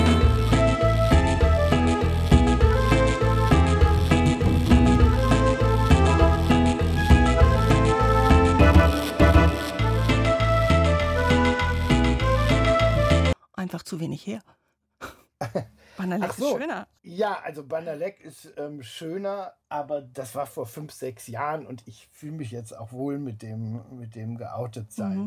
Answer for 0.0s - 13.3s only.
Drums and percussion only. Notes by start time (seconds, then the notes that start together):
0.06 bombo rim, low timbale, short guiro
0.21 bombo low, cowbell, long guiro
0.52 bombo rim, high conga, short guiro
0.67 short guiro
0.81 cowbell, long guiro
1.12 bombo low, bombo rim, high conga, short guiro
1.27 short guiro
1.41 bombo low, cowbell, long guiro
1.71 bombo rim, high conga, short guiro
1.87 short guiro
2.01 cowbell, long guiro
2.31 bombo low, bombo rim, high conga, low conga, short guiro
2.47 bombo rim, short guiro
2.61 bombo low, cowbell, long guiro
2.91 bombo rim, high conga, short guiro
3.07 short guiro
3.21 cowbell, long guiro
3.51 bombo low, bombo rim, high conga, short guiro
3.67 short guiro
3.81 bombo low, cowbell, long guiro
3.96 low conga
4.11 bombo rim, high conga, short guiro
4.26 high conga, short guiro
4.41 cowbell, long guiro
4.46 low conga
4.56 high conga
4.66 low conga, low timbale
4.71 bombo low, bombo rim, short guiro
4.76 low conga
4.85 bombo rim, low conga, short guiro
4.95 low conga
5.00 bombo low, cowbell, long guiro
5.31 bombo rim, high conga, short guiro
5.46 short guiro
5.60 cowbell, long guiro
5.90 bombo low, bombo rim, high conga, short guiro
6.05 bombo rim, short guiro
6.19 bombo low, cowbell, long guiro
6.50 bombo rim, high conga, short guiro
6.66 short guiro
6.79 cowbell, long guiro
6.95 high conga
7.10 bombo low, bombo rim, high conga, low conga, short guiro
7.26 bombo rim, short guiro
7.40 bombo low, cowbell, long guiro
7.70 bombo rim, high conga, short guiro
7.85 short guiro
8.00 cowbell, long guiro
8.30 bombo low, bombo rim, high conga, short guiro
8.45 short guiro
8.59 bombo low, low conga, high timbale, long guiro
8.74 bombo low, low conga, high timbale, long guiro
9.20 bombo low, low conga, high timbale, long guiro
9.34 bombo low, low conga, high timbale, long guiro
9.79 high timbale, long guiro
10.09 high conga, high timbale, short guiro
10.25 high timbale, short guiro
10.40 high timbale, long guiro
10.70 high conga, high timbale, short guiro
10.84 high timbale, short guiro
11.00 high timbale, long guiro
11.30 high conga, high timbale, short guiro
11.45 high timbale, short guiro
11.59 high timbale, long guiro
11.90 high conga, high timbale, short guiro
12.04 high timbale, short guiro
12.20 high timbale, long guiro
12.49 high conga, high timbale, short guiro
12.65 high timbale, short guiro
12.79 high timbale, long guiro
12.95 high conga
13.10 high conga, high timbale, short guiro
13.25 high timbale, short guiro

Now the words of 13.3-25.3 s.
einfach zu wenig her. Banalek so. ist schöner. Ja, also Banalek ist ähm, schöner, aber das war vor fünf, sechs Jahren und ich fühle mich jetzt auch wohl mit dem, mit dem geoutet sein.